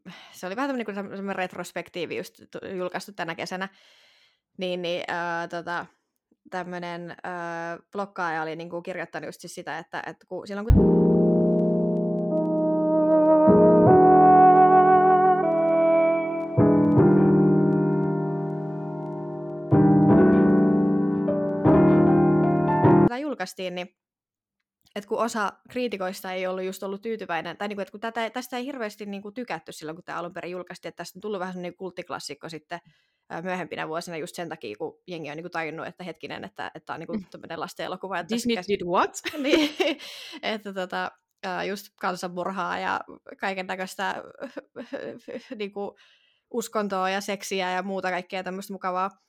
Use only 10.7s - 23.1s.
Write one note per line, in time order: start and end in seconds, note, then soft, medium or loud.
10.75 11.76 F3 medium
10.75 11.77 G#3 medium
10.75 11.77 A#3 medium
10.75 11.77 D#4 medium
10.75 11.77 G4 medium
12.31 13.88 D#4 loud
13.47 13.75 F3 medium
13.47 13.75 G#3 medium
13.47 13.76 A#3 medium
13.47 13.76 D#4 medium
13.47 13.76 G#4 medium
13.86 14.87 E3 medium
13.86 14.88 G#3 medium
13.86 14.88 D4 medium
13.86 15.42 F#4 loud
13.86 14.89 F#4 medium
15.43 16.56 E4 medium
16.57 16.86 E3 medium
16.57 16.86 G#3 medium
16.57 16.87 D4 medium
16.57 16.87 G#4 medium
16.96 17.99 D#3 medium
16.96 17.99 G3 medium
16.96 17.99 D4 medium
16.96 18.00 F4 medium
19.71 19.99 D#3 medium
19.71 19.99 G3 medium
19.71 20.00 D4 medium
19.71 20.00 G4 medium
20.08 21.10 E3 medium
20.08 21.11 G3 medium
20.08 21.11 A3 medium
20.08 21.11 D4 medium
20.08 20.18 E4 medium
20.17 21.15 F#4 medium
21.28 21.63 D5 medium
21.65 22.62 D#3 medium
21.65 22.63 G3 medium
21.65 22.63 C#4 medium
21.65 21.75 E4 medium
21.65 21.88 D#5 medium
21.74 22.67 F4 medium
21.91 22.04 F5 medium
22.07 22.42 G5 medium
22.43 22.66 F5 medium
22.68 22.81 A5 medium
22.83 23.08 D#3 medium
22.83 23.08 G3 medium
22.83 23.08 C#4 medium
22.83 23.08 F4 medium
22.83 23.08 A#5 medium